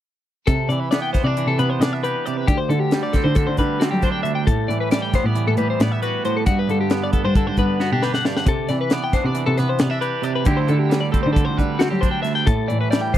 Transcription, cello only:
0, 0, Header, 1, 2, 480
1, 0, Start_track
1, 0, Tempo, 444115
1, 514, Time_signature, 9, 3, 24, 8
1, 14235, End_track
2, 0, Start_track
2, 0, Title_t, "Cello"
2, 0, Program_c, 0, 42
2, 510, Note_on_c, 0, 48, 71
2, 603, Note_off_c, 0, 48, 0
2, 739, Note_on_c, 0, 48, 73
2, 1199, Note_off_c, 0, 48, 0
2, 1333, Note_on_c, 0, 48, 85
2, 1431, Note_off_c, 0, 48, 0
2, 1582, Note_on_c, 0, 48, 79
2, 1677, Note_off_c, 0, 48, 0
2, 1711, Note_on_c, 0, 48, 80
2, 1893, Note_off_c, 0, 48, 0
2, 1939, Note_on_c, 0, 48, 86
2, 2126, Note_off_c, 0, 48, 0
2, 2678, Note_on_c, 0, 50, 79
2, 2857, Note_off_c, 0, 50, 0
2, 2908, Note_on_c, 0, 50, 89
2, 3364, Note_off_c, 0, 50, 0
2, 3506, Note_on_c, 0, 50, 82
2, 3599, Note_off_c, 0, 50, 0
2, 3749, Note_on_c, 0, 50, 73
2, 3840, Note_off_c, 0, 50, 0
2, 3875, Note_on_c, 0, 50, 84
2, 4146, Note_off_c, 0, 50, 0
2, 4238, Note_on_c, 0, 54, 80
2, 4417, Note_off_c, 0, 54, 0
2, 4835, Note_on_c, 0, 45, 73
2, 4924, Note_off_c, 0, 45, 0
2, 5061, Note_on_c, 0, 45, 76
2, 5520, Note_off_c, 0, 45, 0
2, 5662, Note_on_c, 0, 45, 86
2, 5756, Note_off_c, 0, 45, 0
2, 5907, Note_on_c, 0, 45, 79
2, 5999, Note_off_c, 0, 45, 0
2, 6019, Note_on_c, 0, 45, 83
2, 6205, Note_off_c, 0, 45, 0
2, 6267, Note_on_c, 0, 45, 91
2, 6450, Note_off_c, 0, 45, 0
2, 6989, Note_on_c, 0, 43, 78
2, 7171, Note_off_c, 0, 43, 0
2, 7217, Note_on_c, 0, 43, 81
2, 7678, Note_off_c, 0, 43, 0
2, 7818, Note_on_c, 0, 43, 85
2, 7914, Note_off_c, 0, 43, 0
2, 8071, Note_on_c, 0, 43, 77
2, 8163, Note_off_c, 0, 43, 0
2, 8186, Note_on_c, 0, 43, 80
2, 8461, Note_off_c, 0, 43, 0
2, 8563, Note_on_c, 0, 47, 75
2, 8741, Note_off_c, 0, 47, 0
2, 9142, Note_on_c, 0, 48, 81
2, 9237, Note_off_c, 0, 48, 0
2, 9392, Note_on_c, 0, 48, 79
2, 9848, Note_off_c, 0, 48, 0
2, 9987, Note_on_c, 0, 48, 84
2, 10081, Note_off_c, 0, 48, 0
2, 10234, Note_on_c, 0, 48, 86
2, 10325, Note_off_c, 0, 48, 0
2, 10356, Note_on_c, 0, 48, 80
2, 10537, Note_off_c, 0, 48, 0
2, 10598, Note_on_c, 0, 48, 82
2, 10779, Note_off_c, 0, 48, 0
2, 11309, Note_on_c, 0, 50, 84
2, 11494, Note_off_c, 0, 50, 0
2, 11555, Note_on_c, 0, 50, 82
2, 12011, Note_off_c, 0, 50, 0
2, 12169, Note_on_c, 0, 50, 89
2, 12255, Note_off_c, 0, 50, 0
2, 12410, Note_on_c, 0, 50, 73
2, 12496, Note_off_c, 0, 50, 0
2, 12518, Note_on_c, 0, 50, 76
2, 12790, Note_off_c, 0, 50, 0
2, 12871, Note_on_c, 0, 54, 76
2, 13055, Note_off_c, 0, 54, 0
2, 13470, Note_on_c, 0, 45, 82
2, 13563, Note_off_c, 0, 45, 0
2, 13731, Note_on_c, 0, 45, 78
2, 14181, Note_off_c, 0, 45, 0
2, 14235, End_track
0, 0, End_of_file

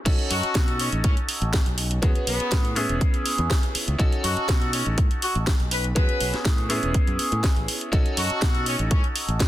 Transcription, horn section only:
0, 0, Header, 1, 2, 480
1, 0, Start_track
1, 0, Tempo, 491803
1, 58, Time_signature, 4, 2, 24, 8
1, 9249, End_track
2, 0, Start_track
2, 0, Title_t, "Horn section"
2, 0, Program_c, 0, 61
2, 297, Note_on_c, 0, 66, 95
2, 754, Note_off_c, 0, 66, 0
2, 775, Note_on_c, 0, 61, 87
2, 894, Note_off_c, 0, 61, 0
2, 1013, Note_on_c, 0, 61, 90
2, 1133, Note_off_c, 0, 61, 0
2, 2215, Note_on_c, 0, 59, 93
2, 2696, Note_off_c, 0, 59, 0
2, 4138, Note_on_c, 0, 66, 93
2, 4595, Note_off_c, 0, 66, 0
2, 4617, Note_on_c, 0, 61, 90
2, 4735, Note_off_c, 0, 61, 0
2, 5100, Note_on_c, 0, 66, 93
2, 5217, Note_off_c, 0, 66, 0
2, 5583, Note_on_c, 0, 71, 91
2, 5698, Note_off_c, 0, 71, 0
2, 5825, Note_on_c, 0, 71, 99
2, 6187, Note_off_c, 0, 71, 0
2, 7974, Note_on_c, 0, 66, 93
2, 8433, Note_off_c, 0, 66, 0
2, 8459, Note_on_c, 0, 61, 92
2, 8576, Note_off_c, 0, 61, 0
2, 8698, Note_on_c, 0, 61, 91
2, 8816, Note_off_c, 0, 61, 0
2, 9249, End_track
0, 0, End_of_file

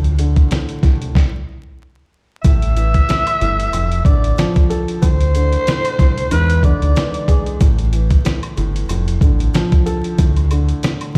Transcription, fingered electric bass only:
0, 0, Header, 1, 2, 480
1, 0, Start_track
1, 0, Key_signature, 0, "minor"
1, 0, Tempo, 645161
1, 1818, Time_signature, 4, 2, 24, 8
1, 8314, End_track
2, 0, Start_track
2, 0, Title_t, "Fingered electric bass"
2, 0, Program_c, 0, 33
2, 0, Note_on_c, 0, 38, 102
2, 288, Note_off_c, 0, 38, 0
2, 618, Note_on_c, 0, 36, 89
2, 813, Note_off_c, 0, 36, 0
2, 1820, Note_on_c, 0, 33, 101
2, 2208, Note_off_c, 0, 33, 0
2, 2541, Note_on_c, 0, 31, 88
2, 2734, Note_off_c, 0, 31, 0
2, 2780, Note_on_c, 0, 29, 104
2, 2974, Note_off_c, 0, 29, 0
2, 3013, Note_on_c, 0, 33, 90
2, 3210, Note_off_c, 0, 33, 0
2, 3741, Note_on_c, 0, 38, 104
2, 4129, Note_off_c, 0, 38, 0
2, 4458, Note_on_c, 0, 36, 92
2, 4653, Note_off_c, 0, 36, 0
2, 4700, Note_on_c, 0, 40, 105
2, 5003, Note_off_c, 0, 40, 0
2, 5075, Note_on_c, 0, 38, 93
2, 5160, Note_off_c, 0, 38, 0
2, 5661, Note_on_c, 0, 33, 110
2, 6049, Note_off_c, 0, 33, 0
2, 6380, Note_on_c, 0, 31, 88
2, 6574, Note_off_c, 0, 31, 0
2, 6620, Note_on_c, 0, 29, 103
2, 6814, Note_off_c, 0, 29, 0
2, 6853, Note_on_c, 0, 33, 95
2, 7050, Note_off_c, 0, 33, 0
2, 7580, Note_on_c, 0, 38, 105
2, 7968, Note_off_c, 0, 38, 0
2, 8314, End_track
0, 0, End_of_file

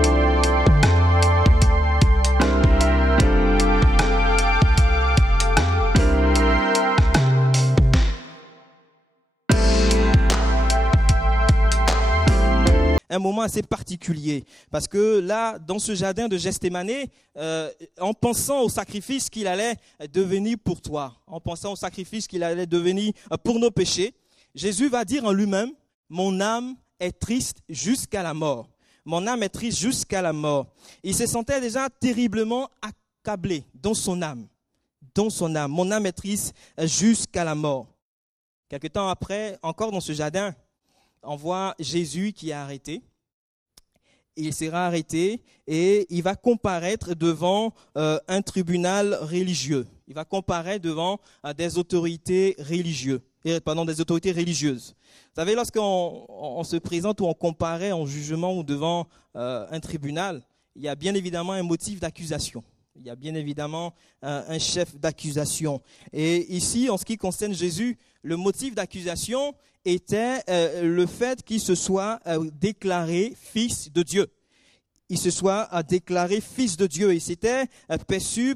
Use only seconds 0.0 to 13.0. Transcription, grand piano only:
0, 0, Header, 1, 2, 480
1, 0, Start_track
1, 0, Tempo, 789474
1, 24, Time_signature, 4, 2, 24, 8
1, 7892, End_track
2, 0, Start_track
2, 0, Title_t, "Grand piano"
2, 0, Program_c, 0, 0
2, 0, Control_c, 0, 64, 127
2, 0, Note_on_c, 0, 53, 72
2, 0, Note_on_c, 0, 60, 63
2, 0, Note_on_c, 0, 62, 65
2, 0, Note_on_c, 0, 64, 64
2, 0, Note_on_c, 0, 69, 82
2, 1433, Note_off_c, 0, 53, 0
2, 1436, Note_off_c, 0, 60, 0
2, 1440, Note_off_c, 0, 62, 0
2, 1443, Note_off_c, 0, 64, 0
2, 1447, Note_off_c, 0, 69, 0
2, 1457, Note_on_c, 0, 55, 70
2, 1460, Note_on_c, 0, 60, 68
2, 1464, Note_on_c, 0, 62, 64
2, 1464, Note_on_c, 0, 84, 68
2, 1468, Note_on_c, 0, 64, 71
2, 1469, Note_on_c, 0, 70, 80
2, 1472, Control_c, 0, 64, 0
2, 1572, Control_c, 0, 64, 127
2, 1688, Note_off_c, 0, 84, 0
2, 1704, Note_on_c, 0, 76, 67
2, 1923, Note_off_c, 0, 55, 0
2, 1928, Note_off_c, 0, 76, 0
2, 1930, Note_off_c, 0, 60, 0
2, 1932, Note_on_c, 0, 55, 74
2, 1937, Note_off_c, 0, 62, 0
2, 1940, Note_on_c, 0, 60, 72
2, 1946, Note_off_c, 0, 64, 0
2, 1946, Note_on_c, 0, 62, 72
2, 1947, Note_off_c, 0, 70, 0
2, 1952, Control_c, 0, 64, 0
2, 1954, Note_on_c, 0, 65, 68
2, 1959, Note_on_c, 0, 69, 88
2, 2059, Control_c, 0, 64, 127
2, 3594, Note_off_c, 0, 55, 0
2, 3598, Note_off_c, 0, 60, 0
2, 3601, Note_off_c, 0, 62, 0
2, 3605, Note_off_c, 0, 65, 0
2, 3608, Note_off_c, 0, 69, 0
2, 3616, Note_on_c, 0, 55, 71
2, 3622, Note_on_c, 0, 60, 64
2, 3628, Note_on_c, 0, 62, 70
2, 3633, Control_c, 0, 64, 0
2, 3635, Note_on_c, 0, 64, 64
2, 3642, Note_on_c, 0, 70, 86
2, 3736, Control_c, 0, 64, 127
2, 4796, Note_off_c, 0, 55, 0
2, 4799, Note_off_c, 0, 60, 0
2, 4802, Note_off_c, 0, 62, 0
2, 4806, Note_off_c, 0, 64, 0
2, 4810, Note_off_c, 0, 70, 0
2, 4832, Control_c, 0, 64, 0
2, 5772, Note_on_c, 0, 55, 76
2, 5778, Note_on_c, 0, 57, 72
2, 5785, Note_on_c, 0, 59, 55
2, 5792, Note_on_c, 0, 64, 67
2, 5799, Note_on_c, 0, 69, 90
2, 5825, Note_on_c, 0, 60, 68
2, 5831, Note_off_c, 0, 59, 0
2, 5887, Control_c, 0, 64, 127
2, 7434, Note_off_c, 0, 55, 0
2, 7437, Note_off_c, 0, 57, 0
2, 7444, Note_off_c, 0, 64, 0
2, 7447, Note_off_c, 0, 69, 0
2, 7455, Note_off_c, 0, 60, 0
2, 7458, Note_on_c, 0, 55, 57
2, 7460, Note_on_c, 0, 57, 49
2, 7465, Note_on_c, 0, 60, 52
2, 7468, Note_on_c, 0, 64, 53
2, 7472, Note_on_c, 0, 67, 63
2, 7691, Note_off_c, 0, 60, 0
2, 7693, Note_on_c, 0, 53, 76
2, 7700, Note_on_c, 0, 60, 74
2, 7701, Note_off_c, 0, 55, 0
2, 7702, Note_off_c, 0, 57, 0
2, 7704, Note_off_c, 0, 64, 0
2, 7706, Note_on_c, 0, 62, 73
2, 7708, Note_off_c, 0, 67, 0
2, 7712, Control_c, 0, 64, 0
2, 7714, Note_on_c, 0, 64, 74
2, 7720, Note_on_c, 0, 69, 87
2, 7821, Control_c, 0, 64, 127
2, 7892, Note_off_c, 0, 53, 0
2, 7892, Note_off_c, 0, 60, 0
2, 7892, Note_off_c, 0, 62, 0
2, 7892, Note_off_c, 0, 64, 0
2, 7892, Note_off_c, 0, 69, 0
2, 7892, End_track
0, 0, End_of_file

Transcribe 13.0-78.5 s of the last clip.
un moment assez particulier, parce que là, dans ce jardin de Gesthémané, euh, en pensant au sacrifice qu'il allait devenir pour toi, en pensant au sacrifice qu'il allait devenir euh, pour nos péchés, Jésus va dire en lui-même, mon âme est triste jusqu'à la mort. Mon âme est triste jusqu'à la mort. Il se sentait déjà terriblement accablé dans son âme, dans son âme. Mon âme est triste jusqu'à la mort. Quelque temps après, encore dans ce jardin, on voit Jésus qui est arrêté. Il sera arrêté et il va comparaître devant euh, un tribunal religieux. Il va comparaître devant euh, des autorités religieuses. Pardon, des autorités religieuses. Vous savez, lorsqu'on on se présente ou on comparaît en jugement ou devant euh, un tribunal, il y a bien évidemment un motif d'accusation. Il y a bien évidemment un, chef d'accusation. Et ici, en ce qui concerne Jésus, le motif d'accusation était euh, le fait qu'il se soit euh, déclaré fils de Dieu. Il se soit euh, déclaré fils de Dieu. Et c'était perçu